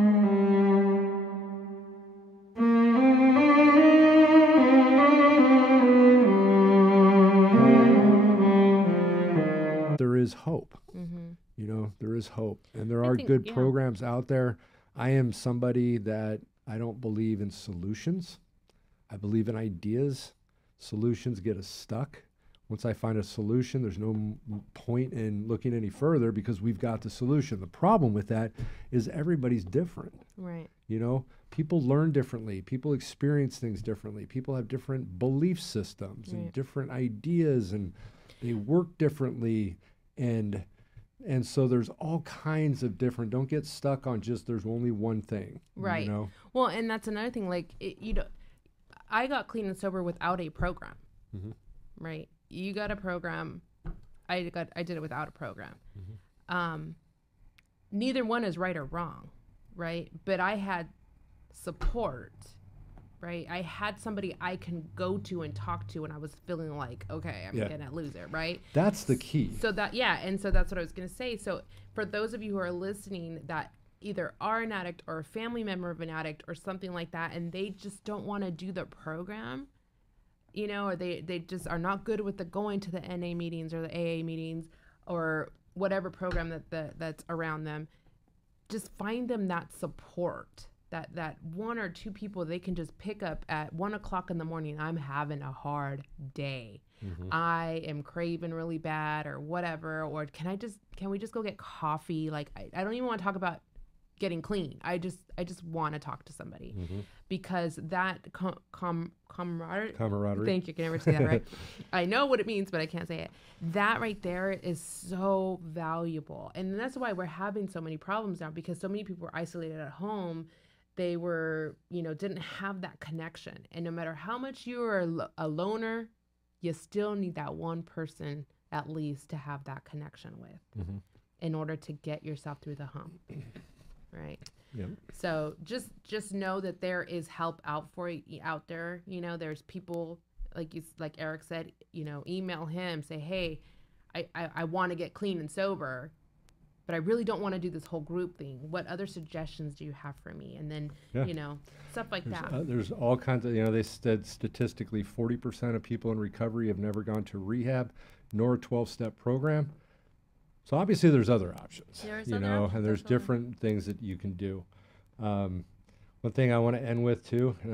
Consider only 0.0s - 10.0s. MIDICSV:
0, 0, Header, 1, 2, 480
1, 0, Start_track
1, 0, Key_signature, -3, "minor"
1, 0, Tempo, 792602
1, 130, Time_signature, 6, 3, 24, 8
1, 2047, Tempo, 816327
1, 3487, Tempo, 855920
1, 4927, Tempo, 961538
1, 5407, Tempo, 1036269
1, 5694, End_track
2, 0, Start_track
2, 0, Title_t, "Cello"
2, 0, Program_c, 0, 42
2, 0, Note_on_c, 0, 56, 46
2, 132, Note_off_c, 0, 56, 0
2, 136, Note_on_c, 0, 55, 50
2, 606, Note_off_c, 0, 55, 0
2, 1559, Note_on_c, 0, 58, 55
2, 1787, Note_off_c, 0, 58, 0
2, 1792, Note_on_c, 0, 60, 54
2, 2033, Note_on_c, 0, 62, 64
2, 2039, Note_off_c, 0, 60, 0
2, 2276, Note_off_c, 0, 62, 0
2, 2277, Note_on_c, 0, 63, 65
2, 2749, Note_on_c, 0, 60, 60
2, 2764, Note_off_c, 0, 63, 0
2, 2988, Note_on_c, 0, 62, 62
2, 2991, Note_off_c, 0, 60, 0
2, 3222, Note_on_c, 0, 60, 62
2, 3231, Note_off_c, 0, 62, 0
2, 3466, Note_on_c, 0, 59, 68
2, 3480, Note_off_c, 0, 60, 0
2, 3720, Note_on_c, 0, 55, 65
2, 3721, Note_off_c, 0, 59, 0
2, 4439, Note_off_c, 0, 55, 0
2, 4441, Note_on_c, 0, 58, 63
2, 4447, Note_on_c, 0, 48, 51
2, 4665, Note_off_c, 0, 48, 0
2, 4671, Note_on_c, 0, 56, 53
2, 4679, Note_off_c, 0, 58, 0
2, 4923, Note_off_c, 0, 56, 0
2, 4923, Note_on_c, 0, 55, 55
2, 5153, Note_off_c, 0, 55, 0
2, 5158, Note_on_c, 0, 53, 51
2, 5401, Note_off_c, 0, 53, 0
2, 5404, Note_on_c, 0, 51, 45
2, 5646, Note_off_c, 0, 51, 0
2, 5651, Note_on_c, 0, 50, 42
2, 5694, Note_off_c, 0, 50, 0
2, 5694, End_track
0, 0, End_of_file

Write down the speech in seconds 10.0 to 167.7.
there is hope. Mm-hmm. You know, there is hope, and there I are think- good yeah. programs out there. I am somebody that I don't believe in solutions. I believe in ideas. Solutions get us stuck. Once I find a solution, there's no m- point in looking any further because we've got the solution. The problem with that is everybody's different. Right. You know, people learn differently, people experience things differently, people have different belief systems and different ideas and they work differently and and so there's all kinds of different don't get stuck on just there's only one thing. Right. You know? Well, and that's another thing. Like, it, you know, I got clean and sober without a program. Mhm. Right. You got a program. I got. I did it without a program. Um, neither one is right or wrong, right? But I had support. Right. I had somebody I can go to and talk to when I was feeling like, okay, I'm Yeah. gonna lose it. Right. That's the key. So that yeah, and so that's what I was gonna say. So for those of you who are listening that either are an addict or a family member of an addict or something like that, and they just don't want to do the program, you know, or they they just are not good with the going to the NA meetings or the AA meetings or whatever program that the, that's around them. Just find them that support that that one or two people they can just pick up at one o'clock in the morning i'm having a hard day mm-hmm. i am craving really bad or whatever or can i just can we just go get coffee like i, I don't even want to talk about getting clean i just i just want to talk to somebody mm-hmm. because that com, com camaraderie Camaraderie. Thank you. Can never say that right. I know what it means, but I can't say it. That right there is so valuable. And that's why we're having so many problems now because so many people are isolated at home. They were, you know, didn't have that connection. And no matter how much you are a a loner, you still need that one person at least to have that connection with Mhm. in order to get yourself through the hump. Right. Yep. So just just know that there is help out for you out there. You know, there's people like you like Eric said. You know, email him, say, hey, I I, I want to get clean and sober, but I really don't want to do this whole group thing. What other suggestions do you have for me? And then Yeah. you know stuff like There's, that. uh, there's all kinds of, you know, they said statistically 40% of people in recovery have never gone to rehab nor a 12 step program. So obviously there's other options, There's you other know, options, and there's different things that you can do. Um, one thing I want to end with too, and